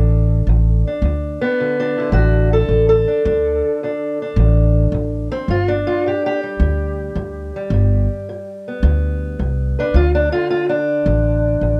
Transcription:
0.00 0.44 A1 loud
0.00 0.45 D2 medium
0.00 1.06 D3 soft
0.00 0.87 D4 soft
0.00 0.68 A4 medium
0.47 0.82 A1 medium
0.47 1.01 D2 medium
0.87 1.43 D4 soft
1.02 1.37 D2 medium
1.02 1.57 D2 medium
1.41 2.13 B3 medium
1.41 1.79 D4 soft
1.60 2.12 D2 medium
1.60 1.99 D3 soft
1.80 2.53 D4 medium
1.98 5.50 D3 soft
1.98 2.71 E4 medium
2.12 2.65 A1 medium
2.12 2.67 D2 medium
2.12 2.51 F#4 medium
2.53 2.88 A4 medium
2.69 3.04 A1 medium
2.69 3.23 D2 medium
2.89 5.12 A4 loud
3.08 3.26 D4 soft
3.25 3.78 D2 medium
3.25 3.60 D2 medium
3.25 3.84 D4 soft
3.83 4.35 D2 medium
3.83 4.22 D4 soft
4.22 5.31 D4 soft
4.36 4.89 A1 loud
4.36 4.91 D2 medium
4.92 5.27 A1 medium
4.92 5.46 D2 medium
5.32 5.50 C4 medium
5.48 5.83 G1 medium
5.48 6.01 G2 medium
5.48 5.68 F4 medium
5.68 6.43 D4 medium
5.87 6.05 F4 medium
6.06 6.58 G2 medium
6.06 6.25 G4 medium
6.26 8.48 G4 medium
6.43 7.54 G3 soft
6.60 7.12 D2 loud
6.60 7.13 G2 medium
7.15 7.50 D2 medium
7.15 7.68 G2 medium
7.56 9.77 G3 soft
7.70 8.05 G1 medium
7.70 8.25 G2 medium
8.29 8.80 G2 medium
8.68 9.95 B3 soft
8.83 9.35 D2 loud
8.83 9.36 G2 medium
9.39 9.74 C2 medium
9.39 9.91 G2 medium
9.79 9.97 D4 medium
9.79 9.94 B4 soft
9.94 10.29 D2 loud
9.94 10.47 D2 medium
9.94 10.14 F4 medium
10.15 10.32 D4 medium
10.32 11.79 D3 soft
10.32 10.49 F4 medium
10.50 11.03 D2 medium
10.50 10.69 F4 medium
10.69 11.79 D4 medium
11.06 11.58 A1 loud
11.06 11.59 D2 medium
11.61 11.79 A1 medium
11.61 11.79 D2 medium

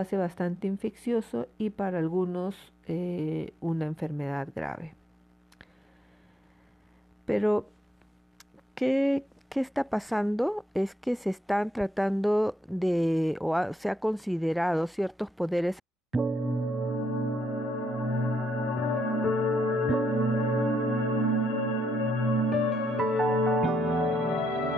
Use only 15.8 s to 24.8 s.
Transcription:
16.13 19.85 B2 medium
16.13 23.61 B2 medium
16.13 23.61 A3 medium
16.13 19.86 B3 medium
16.13 19.87 D4 medium
16.13 23.62 D4 medium
16.13 23.61 C#5 medium
16.18 19.87 A4 medium
16.18 19.88 C#5 medium
18.77 18.96 D5 medium
18.96 19.22 C#5 medium
19.24 20.60 A4 medium
19.89 23.60 B2 medium
19.89 23.61 B3 medium
19.89 23.62 D4 medium
19.93 23.62 A4 medium
19.93 22.22 C#5 medium
22.52 22.72 D5 medium
22.72 22.97 C#5 medium
22.99 24.35 A4 medium
22.99 23.18 B5 medium
23.19 23.45 F#5 medium
23.19 23.45 A5 medium
23.46 23.67 D5 soft
23.46 23.64 F#5 medium
23.63 24.77 E2 medium
23.63 24.77 D3 medium
23.63 24.77 E3 medium
23.63 24.77 B3 medium
23.63 24.77 G4 medium
23.63 24.77 E5 medium
23.63 24.77 F#5 medium
23.67 24.77 G4 medium
23.67 24.77 D5 medium

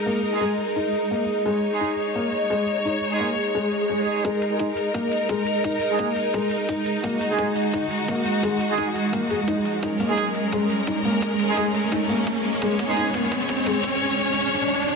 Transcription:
0.00 4.21 G#3 medium
0.00 4.21 D#4 medium
0.00 14.01 G#4 medium
0.00 1.45 A#4 medium
0.00 14.01 D#5 medium
0.06 0.16 A#3 medium
0.32 0.48 G#3 medium
0.32 0.48 D#4 medium
0.32 0.48 G#4 loud
0.41 0.51 G#3 loud
0.76 0.86 D#4 medium
1.11 1.21 A#3 medium
1.46 1.56 G#3 loud
1.46 4.24 C#5 medium
1.72 1.88 G#3 medium
1.72 1.88 D#4 medium
1.72 1.88 G#4 loud
1.80 1.91 D#4 medium
2.15 2.26 A#3 medium
2.50 2.61 G#3 medium
2.85 2.95 D#4 medium
3.11 3.27 G#3 medium
3.11 3.27 D#4 medium
3.11 3.27 G#4 loud
3.20 3.30 A#3 medium
3.55 3.65 G#3 loud
3.55 swell medium
3.90 4.00 G#3 medium
3.98 4.24 G#3 medium
3.98 4.24 D#4 medium
3.98 4.24 G#4 medium
4.25 4.35 G#3 loud
4.25 14.96 G#3 medium
4.25 9.79 D#4 medium
4.25 7.03 A#4 medium
4.25 kick loud
4.25 closed hi-hat medium
4.25 riser medium
4.42 closed hi-hat loud
4.51 4.67 G#3 medium
4.51 4.67 D#4 medium
4.51 4.67 G#4 loud
4.59 4.70 D#4 medium
4.59 kick loud
4.59 closed hi-hat medium
4.77 closed hi-hat medium
4.94 5.05 A#3 medium
4.94 kick medium
4.94 closed hi-hat medium
5.12 closed hi-hat medium
5.29 5.40 G#3 medium
5.29 kick loud
5.29 closed hi-hat medium
5.47 closed hi-hat medium
5.64 5.75 D#4 medium
5.64 kick loud
5.64 closed hi-hat medium
5.82 closed hi-hat loud
5.90 6.07 G#3 loud
5.90 6.07 D#4 medium
5.90 6.07 G#4 loud
5.99 6.09 A#3 medium
5.99 kick loud
5.99 closed hi-hat medium
6.16 closed hi-hat medium
6.34 6.44 G#3 loud
6.34 kick medium
6.34 closed hi-hat medium
6.51 closed hi-hat medium
6.69 6.79 D#4 medium
6.69 kick loud
6.69 closed hi-hat medium
6.86 closed hi-hat medium
7.04 7.14 A#3 medium
7.04 9.82 F#4 medium
7.04 kick loud
7.04 closed hi-hat medium
7.21 closed hi-hat medium
7.30 7.46 G#3 loud
7.30 7.46 D#4 medium
7.30 7.46 G#4 loud
7.39 7.49 G#3 loud
7.39 kick loud
7.39 closed hi-hat medium
7.56 closed hi-hat medium
7.73 7.84 D#4 medium
7.73 kick medium
7.73 closed hi-hat medium
7.91 closed hi-hat medium
8.08 8.19 A#3 medium
8.08 kick loud
8.08 closed hi-hat medium
8.26 closed hi-hat medium
8.43 8.54 G#3 loud
8.43 kick medium
8.43 closed hi-hat medium
8.61 closed hi-hat medium
8.69 8.86 G#3 loud
8.69 8.86 D#4 medium
8.69 8.86 G#4 loud
8.78 8.89 D#4 medium
8.78 kick loud
8.78 closed hi-hat medium
8.96 closed hi-hat medium
9.13 9.23 A#3 medium
9.13 kick loud
9.13 closed hi-hat medium
9.30 9.37 G#4 medium
9.30 closed hi-hat medium
9.48 9.54 D#4 loud
9.48 kick medium
9.48 closed hi-hat medium
9.65 closed hi-hat medium
9.83 14.96 C#4 medium
9.83 9.93 D#4 medium
9.83 12.61 A#4 medium
9.83 kick loud
9.83 closed hi-hat medium
10.00 10.11 A#3 medium
10.00 closed hi-hat medium
10.09 10.25 G#3 medium
10.09 10.25 D#4 medium
10.09 10.25 G#4 loud
10.18 kick loud
10.18 closed hi-hat medium
10.35 closed hi-hat medium
10.52 10.63 G#3 loud
10.52 kick loud
10.52 closed hi-hat medium
10.70 closed hi-hat medium
10.87 10.98 D#4 medium
10.87 kick loud
10.87 closed hi-hat medium
11.05 11.15 A#3 medium
11.05 closed hi-hat medium
11.22 kick loud
11.22 closed hi-hat medium
11.40 closed hi-hat medium
11.48 11.65 G#3 loud
11.48 11.65 D#4 medium
11.48 11.65 G#4 loud
11.57 11.68 G#3 loud
11.57 kick loud
11.57 closed hi-hat medium
11.75 closed hi-hat medium
11.92 12.02 D#4 medium
11.92 kick loud
11.92 closed hi-hat medium
12.09 12.20 A#3 medium
12.09 closed hi-hat medium
12.27 kick loud
12.27 closed hi-hat medium
12.44 closed hi-hat medium
12.62 12.72 G#3 loud
12.62 14.96 C#5 medium
12.62 kick loud
12.62 closed hi-hat medium
12.79 kick loud
12.79 closed hi-hat loud
12.88 13.04 G#3 medium
12.88 13.04 D#4 medium
12.88 13.04 G#4 loud
12.97 13.07 D#4 medium
12.97 kick loud
12.97 closed hi-hat medium
13.14 13.25 A#3 medium
13.14 kick loud
13.14 closed hi-hat medium
13.32 kick loud
13.32 closed hi-hat medium
13.49 kick loud
13.49 closed hi-hat medium
13.66 13.77 G#3 loud
13.66 kick loud
13.66 closed hi-hat medium
13.84 kick loud
13.84 closed hi-hat loud

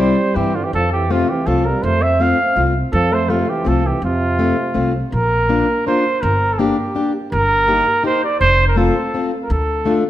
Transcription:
0.00 0.11 C2 medium
0.00 0.16 G3 medium
0.00 0.38 G3 medium
0.00 0.16 C4 medium
0.00 0.16 E4 medium
0.00 0.37 C5 medium
0.35 0.60 G2 medium
0.35 0.58 E3 medium
0.35 0.53 G3 medium
0.35 0.53 C4 soft
0.35 0.53 E4 medium
0.35 0.56 G4 medium
0.55 0.66 D3 medium
0.55 0.65 F4 medium
0.64 0.73 E3 medium
0.64 0.73 G4 medium
0.73 1.21 F2 medium
0.73 0.91 F3 medium
0.73 0.92 A4 medium
0.93 1.13 E3 medium
0.93 1.13 G4 medium
1.10 1.31 C3 medium
1.10 1.27 A3 medium
1.10 1.28 C4 medium
1.10 1.27 F4 medium
1.10 1.31 F4 medium
1.29 1.50 E3 medium
1.29 1.48 G4 medium
1.46 1.70 C2 medium
1.46 1.68 F3 medium
1.46 1.64 A3 medium
1.46 1.64 C4 soft
1.46 1.64 F4 medium
1.46 1.66 A4 medium
1.65 1.85 G3 medium
1.65 1.85 A#4 medium
1.83 2.31 F2 medium
1.83 2.04 A3 medium
1.83 2.04 C5 medium
2.02 2.20 C4 medium
2.02 2.23 E5 medium
2.20 2.37 A3 medium
2.20 2.67 C4 medium
2.20 2.37 C4 medium
2.20 2.37 F4 medium
2.20 2.67 F5 medium
2.56 2.80 C2 medium
2.56 2.73 A3 soft
2.56 2.73 C4 medium
2.56 2.74 F4 medium
2.93 3.40 F2 loud
2.93 3.14 F3 medium
2.93 3.15 A4 loud
3.12 3.32 A3 medium
3.12 3.31 C5 medium
3.30 3.50 C3 medium
3.30 3.47 A3 medium
3.30 3.47 C4 medium
3.30 3.51 F4 medium
3.30 3.47 F4 medium
3.49 3.68 E3 medium
3.49 3.69 G4 medium
3.65 3.90 C2 medium
3.65 3.88 F3 medium
3.65 3.82 A3 soft
3.65 3.83 C4 soft
3.65 3.83 F4 medium
3.65 3.88 A4 medium
3.86 4.03 E3 medium
3.86 4.03 G4 medium
4.02 4.50 F2 medium
4.02 4.91 C3 medium
4.02 4.92 F4 medium
4.39 4.56 A3 medium
4.39 4.56 C4 medium
4.39 4.56 F4 medium
4.74 4.99 C2 medium
4.74 4.92 A3 medium
4.74 4.92 C4 medium
4.74 4.93 F4 medium
5.12 5.60 A#1 medium
5.12 5.82 A#4 medium
5.49 5.66 A#3 medium
5.49 5.66 D4 medium
5.49 5.67 F4 medium
5.87 6.03 A#3 medium
5.87 6.03 D4 medium
5.87 6.04 F4 medium
5.87 6.23 C5 medium
6.22 6.70 G1 medium
6.22 6.54 A#4 loud
6.53 6.61 A4 medium
6.59 6.76 A#3 medium
6.59 6.76 D4 medium
6.59 7.14 G4 medium
6.59 6.76 G4 medium
6.95 7.12 A#3 medium
6.95 7.12 D4 medium
6.95 7.12 G4 medium
7.32 7.79 G1 medium
7.32 8.01 A#4 loud
7.68 7.85 A#3 medium
7.68 7.85 D#4 medium
7.68 7.85 G4 medium
8.03 8.20 A#3 soft
8.03 8.21 D#4 medium
8.03 8.21 G4 medium
8.03 8.22 C5 loud
8.24 8.40 D5 medium
8.40 8.88 F1 medium
8.40 8.66 C5 loud
8.68 8.78 A#4 medium
8.76 8.93 A3 medium
8.76 8.94 C4 medium
8.76 8.94 F4 medium
8.76 9.32 A4 medium
9.14 9.31 A3 medium
9.14 9.31 C4 medium
9.14 9.31 F4 medium
9.43 9.53 A#4 medium
9.50 9.97 D2 medium
9.50 9.97 A4 medium
9.86 10.03 A3 medium
9.86 10.03 D4 medium
9.86 10.04 F4 medium

